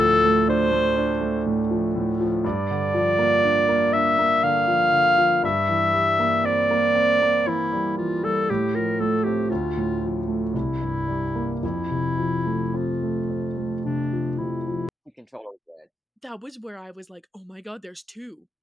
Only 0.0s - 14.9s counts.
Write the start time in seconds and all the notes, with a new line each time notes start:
Already playing: D2 A2 A4
0.00 F3
0.25 A3
0.48 D4 C5
0.71 A3
0.97 D4
1.21 A3
1.46 A2
1.71 F3
1.96 A2
2.20 F3
2.44 G2 D5
2.70 D3
2.94 F3
3.19 A#3
3.44 D4
3.69 A#3
3.93 D4 E5
4.19 A#3
4.43 D3 F5
4.68 F3
4.92 D3
5.18 F3
5.43 G2 E5
5.68 E3
5.94 G3
6.20 A#3
6.44 C4 D5
6.71 A#3
6.95 C4
7.22 A#3
7.46 E3 E4
7.72 G3
7.98 E3 F4
8.23 G3 A4
8.50 A2 G4
8.75 F3 A#4
9.00 A3 A4
9.24 C4 G4
9.50 D2 F4
9.77 A2
10.02 F3
10.28 A3
10.53 C2 E4
10.81 G2
11.08 G3
11.35 A#3
11.63 F2 E4
11.90 C3
12.18 F3
12.46 A3
12.74 C4 F4
13.03 A3
13.30 C4
13.57 A3
13.85 C3 D4
14.13 F3
14.38 C3 E4
14.67 F3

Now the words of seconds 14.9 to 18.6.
keep control of it. that was where I was like, oh my god, there's two.